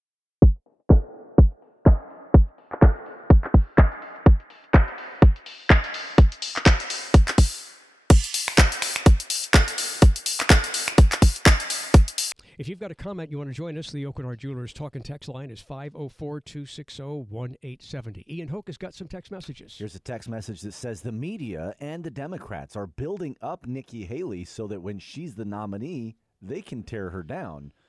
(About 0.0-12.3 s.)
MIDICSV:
0, 0, Header, 1, 2, 480
1, 0, Start_track
1, 0, Tempo, 480000
1, 422, Time_signature, 4, 2, 24, 8
1, 12322, End_track
2, 0, Start_track
2, 0, Title_t, "Drums"
2, 421, Note_on_c, 9, 36, 107
2, 521, Note_off_c, 9, 36, 0
2, 660, Note_on_c, 9, 46, 93
2, 760, Note_off_c, 9, 46, 0
2, 799, Note_on_c, 9, 42, 34
2, 899, Note_off_c, 9, 42, 0
2, 901, Note_on_c, 9, 36, 111
2, 903, Note_on_c, 9, 39, 112
2, 1001, Note_off_c, 9, 36, 0
2, 1003, Note_off_c, 9, 39, 0
2, 1141, Note_on_c, 9, 46, 82
2, 1241, Note_off_c, 9, 46, 0
2, 1381, Note_on_c, 9, 42, 75
2, 1382, Note_on_c, 9, 36, 109
2, 1481, Note_off_c, 9, 42, 0
2, 1482, Note_off_c, 9, 36, 0
2, 1519, Note_on_c, 9, 42, 50
2, 1619, Note_off_c, 9, 42, 0
2, 1621, Note_on_c, 9, 46, 93
2, 1721, Note_off_c, 9, 46, 0
2, 1862, Note_on_c, 9, 36, 106
2, 1864, Note_on_c, 9, 39, 112
2, 1962, Note_off_c, 9, 36, 0
2, 1964, Note_off_c, 9, 39, 0
2, 2000, Note_on_c, 9, 42, 51
2, 2100, Note_off_c, 9, 42, 0
2, 2102, Note_on_c, 9, 46, 83
2, 2202, Note_off_c, 9, 46, 0
2, 2341, Note_on_c, 9, 42, 73
2, 2342, Note_on_c, 9, 36, 111
2, 2441, Note_off_c, 9, 42, 0
2, 2442, Note_off_c, 9, 36, 0
2, 2480, Note_on_c, 9, 42, 47
2, 2580, Note_off_c, 9, 42, 0
2, 2581, Note_on_c, 9, 46, 100
2, 2681, Note_off_c, 9, 46, 0
2, 2720, Note_on_c, 9, 42, 34
2, 2723, Note_on_c, 9, 39, 35
2, 2820, Note_off_c, 9, 42, 0
2, 2822, Note_on_c, 9, 36, 115
2, 2822, Note_on_c, 9, 42, 75
2, 2823, Note_off_c, 9, 39, 0
2, 2825, Note_on_c, 9, 39, 114
2, 2922, Note_off_c, 9, 36, 0
2, 2922, Note_off_c, 9, 42, 0
2, 2925, Note_off_c, 9, 39, 0
2, 2960, Note_on_c, 9, 42, 49
2, 3060, Note_off_c, 9, 42, 0
2, 3061, Note_on_c, 9, 46, 85
2, 3161, Note_off_c, 9, 46, 0
2, 3302, Note_on_c, 9, 36, 117
2, 3302, Note_on_c, 9, 42, 72
2, 3402, Note_off_c, 9, 36, 0
2, 3402, Note_off_c, 9, 42, 0
2, 3441, Note_on_c, 9, 42, 50
2, 3443, Note_on_c, 9, 39, 36
2, 3541, Note_off_c, 9, 42, 0
2, 3541, Note_on_c, 9, 46, 101
2, 3542, Note_on_c, 9, 36, 57
2, 3543, Note_off_c, 9, 39, 0
2, 3641, Note_off_c, 9, 46, 0
2, 3642, Note_off_c, 9, 36, 0
2, 3781, Note_on_c, 9, 42, 75
2, 3782, Note_on_c, 9, 36, 112
2, 3784, Note_on_c, 9, 39, 115
2, 3881, Note_off_c, 9, 42, 0
2, 3882, Note_off_c, 9, 36, 0
2, 3884, Note_off_c, 9, 39, 0
2, 3919, Note_on_c, 9, 42, 50
2, 4019, Note_off_c, 9, 42, 0
2, 4021, Note_on_c, 9, 46, 89
2, 4120, Note_off_c, 9, 46, 0
2, 4159, Note_on_c, 9, 42, 33
2, 4259, Note_off_c, 9, 42, 0
2, 4261, Note_on_c, 9, 36, 115
2, 4261, Note_on_c, 9, 42, 73
2, 4361, Note_off_c, 9, 36, 0
2, 4361, Note_off_c, 9, 42, 0
2, 4400, Note_on_c, 9, 42, 48
2, 4500, Note_off_c, 9, 42, 0
2, 4501, Note_on_c, 9, 46, 98
2, 4601, Note_off_c, 9, 46, 0
2, 4640, Note_on_c, 9, 42, 33
2, 4740, Note_off_c, 9, 42, 0
2, 4742, Note_on_c, 9, 36, 120
2, 4742, Note_on_c, 9, 42, 71
2, 4744, Note_on_c, 9, 39, 115
2, 4842, Note_off_c, 9, 36, 0
2, 4842, Note_off_c, 9, 42, 0
2, 4844, Note_off_c, 9, 39, 0
2, 4880, Note_on_c, 9, 42, 48
2, 4980, Note_off_c, 9, 42, 0
2, 4981, Note_on_c, 9, 46, 89
2, 5081, Note_off_c, 9, 46, 0
2, 5221, Note_on_c, 9, 42, 71
2, 5222, Note_on_c, 9, 36, 120
2, 5321, Note_off_c, 9, 42, 0
2, 5322, Note_off_c, 9, 36, 0
2, 5360, Note_on_c, 9, 42, 50
2, 5460, Note_off_c, 9, 42, 0
2, 5461, Note_on_c, 9, 46, 100
2, 5561, Note_off_c, 9, 46, 0
2, 5701, Note_on_c, 9, 36, 118
2, 5701, Note_on_c, 9, 42, 72
2, 5704, Note_on_c, 9, 39, 117
2, 5801, Note_off_c, 9, 36, 0
2, 5801, Note_off_c, 9, 42, 0
2, 5804, Note_off_c, 9, 39, 0
2, 5840, Note_on_c, 9, 42, 48
2, 5940, Note_off_c, 9, 42, 0
2, 5941, Note_on_c, 9, 46, 87
2, 6041, Note_off_c, 9, 46, 0
2, 6181, Note_on_c, 9, 36, 118
2, 6181, Note_on_c, 9, 42, 70
2, 6281, Note_off_c, 9, 36, 0
2, 6281, Note_off_c, 9, 42, 0
2, 6320, Note_on_c, 9, 42, 46
2, 6420, Note_off_c, 9, 42, 0
2, 6421, Note_on_c, 9, 46, 104
2, 6521, Note_off_c, 9, 46, 0
2, 6560, Note_on_c, 9, 42, 33
2, 6562, Note_on_c, 9, 39, 34
2, 6660, Note_off_c, 9, 42, 0
2, 6661, Note_on_c, 9, 36, 119
2, 6661, Note_on_c, 9, 42, 71
2, 6662, Note_off_c, 9, 39, 0
2, 6664, Note_on_c, 9, 39, 108
2, 6761, Note_off_c, 9, 36, 0
2, 6761, Note_off_c, 9, 42, 0
2, 6764, Note_off_c, 9, 39, 0
2, 6800, Note_on_c, 9, 42, 47
2, 6900, Note_off_c, 9, 42, 0
2, 6901, Note_on_c, 9, 46, 90
2, 7001, Note_off_c, 9, 46, 0
2, 7141, Note_on_c, 9, 36, 120
2, 7141, Note_on_c, 9, 42, 71
2, 7241, Note_off_c, 9, 36, 0
2, 7241, Note_off_c, 9, 42, 0
2, 7279, Note_on_c, 9, 42, 50
2, 7282, Note_on_c, 9, 39, 36
2, 7379, Note_off_c, 9, 42, 0
2, 7380, Note_on_c, 9, 46, 102
2, 7381, Note_on_c, 9, 36, 59
2, 7382, Note_off_c, 9, 39, 0
2, 7480, Note_off_c, 9, 46, 0
2, 7481, Note_off_c, 9, 36, 0
2, 8100, Note_on_c, 9, 42, 81
2, 8100, Note_on_c, 9, 49, 92
2, 8102, Note_on_c, 9, 36, 113
2, 8200, Note_off_c, 9, 42, 0
2, 8200, Note_off_c, 9, 49, 0
2, 8202, Note_off_c, 9, 36, 0
2, 8240, Note_on_c, 9, 42, 51
2, 8340, Note_off_c, 9, 42, 0
2, 8341, Note_on_c, 9, 46, 103
2, 8441, Note_off_c, 9, 46, 0
2, 8480, Note_on_c, 9, 26, 58
2, 8580, Note_off_c, 9, 26, 0
2, 8581, Note_on_c, 9, 42, 81
2, 8582, Note_on_c, 9, 36, 115
2, 8584, Note_on_c, 9, 39, 122
2, 8681, Note_off_c, 9, 42, 0
2, 8682, Note_off_c, 9, 36, 0
2, 8684, Note_off_c, 9, 39, 0
2, 8720, Note_on_c, 9, 42, 52
2, 8820, Note_off_c, 9, 42, 0
2, 8822, Note_on_c, 9, 26, 59
2, 8822, Note_on_c, 9, 46, 89
2, 8922, Note_off_c, 9, 26, 0
2, 8922, Note_off_c, 9, 46, 0
2, 8960, Note_on_c, 9, 26, 61
2, 8960, Note_on_c, 9, 42, 37
2, 9060, Note_off_c, 9, 26, 0
2, 9060, Note_off_c, 9, 42, 0
2, 9061, Note_on_c, 9, 42, 78
2, 9062, Note_on_c, 9, 36, 117
2, 9161, Note_off_c, 9, 42, 0
2, 9162, Note_off_c, 9, 36, 0
2, 9200, Note_on_c, 9, 42, 53
2, 9300, Note_off_c, 9, 42, 0
2, 9300, Note_on_c, 9, 46, 100
2, 9400, Note_off_c, 9, 46, 0
2, 9439, Note_on_c, 9, 42, 37
2, 9539, Note_off_c, 9, 42, 0
2, 9540, Note_on_c, 9, 42, 80
2, 9542, Note_on_c, 9, 36, 113
2, 9543, Note_on_c, 9, 39, 119
2, 9640, Note_off_c, 9, 42, 0
2, 9642, Note_off_c, 9, 36, 0
2, 9643, Note_off_c, 9, 39, 0
2, 9678, Note_on_c, 9, 42, 52
2, 9778, Note_off_c, 9, 42, 0
2, 9780, Note_on_c, 9, 46, 90
2, 9880, Note_off_c, 9, 46, 0
2, 10020, Note_on_c, 9, 42, 77
2, 10022, Note_on_c, 9, 36, 120
2, 10120, Note_off_c, 9, 42, 0
2, 10122, Note_off_c, 9, 36, 0
2, 10159, Note_on_c, 9, 42, 50
2, 10259, Note_off_c, 9, 42, 0
2, 10260, Note_on_c, 9, 46, 107
2, 10360, Note_off_c, 9, 46, 0
2, 10400, Note_on_c, 9, 26, 59
2, 10400, Note_on_c, 9, 42, 35
2, 10402, Note_on_c, 9, 39, 38
2, 10500, Note_off_c, 9, 26, 0
2, 10500, Note_off_c, 9, 42, 0
2, 10501, Note_on_c, 9, 42, 78
2, 10502, Note_off_c, 9, 39, 0
2, 10502, Note_on_c, 9, 36, 123
2, 10503, Note_on_c, 9, 39, 122
2, 10601, Note_off_c, 9, 42, 0
2, 10602, Note_off_c, 9, 36, 0
2, 10603, Note_off_c, 9, 39, 0
2, 10639, Note_on_c, 9, 42, 51
2, 10739, Note_off_c, 9, 42, 0
2, 10740, Note_on_c, 9, 46, 91
2, 10840, Note_off_c, 9, 46, 0
2, 10879, Note_on_c, 9, 26, 62
2, 10879, Note_on_c, 9, 42, 36
2, 10979, Note_off_c, 9, 26, 0
2, 10979, Note_off_c, 9, 42, 0
2, 10981, Note_on_c, 9, 42, 78
2, 10982, Note_on_c, 9, 36, 124
2, 11081, Note_off_c, 9, 42, 0
2, 11082, Note_off_c, 9, 36, 0
2, 11120, Note_on_c, 9, 42, 51
2, 11122, Note_on_c, 9, 39, 39
2, 11220, Note_off_c, 9, 42, 0
2, 11221, Note_on_c, 9, 46, 107
2, 11222, Note_off_c, 9, 39, 0
2, 11222, Note_on_c, 9, 36, 60
2, 11321, Note_off_c, 9, 46, 0
2, 11322, Note_off_c, 9, 36, 0
2, 11360, Note_on_c, 9, 42, 37
2, 11460, Note_off_c, 9, 42, 0
2, 11461, Note_on_c, 9, 36, 121
2, 11462, Note_on_c, 9, 42, 81
2, 11464, Note_on_c, 9, 39, 120
2, 11561, Note_off_c, 9, 36, 0
2, 11561, Note_off_c, 9, 42, 0
2, 11564, Note_off_c, 9, 39, 0
2, 11600, Note_on_c, 9, 42, 51
2, 11700, Note_off_c, 9, 42, 0
2, 11701, Note_on_c, 9, 46, 92
2, 11801, Note_off_c, 9, 46, 0
2, 11941, Note_on_c, 9, 36, 122
2, 11941, Note_on_c, 9, 42, 75
2, 12041, Note_off_c, 9, 36, 0
2, 12041, Note_off_c, 9, 42, 0
2, 12080, Note_on_c, 9, 42, 49
2, 12180, Note_off_c, 9, 42, 0
2, 12181, Note_on_c, 9, 46, 107
2, 12281, Note_off_c, 9, 46, 0
2, 12322, End_track
0, 0, End_of_file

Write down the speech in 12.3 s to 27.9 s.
If you've got a comment you want to join us, the Aucoin Hart Jewelers talk and text line is 504 260 1870. Ian Hoke has got some text messages. Here's a text message that says the media and the Democrats are building up Nikki Haley so that when she's the nominee, they can tear her down.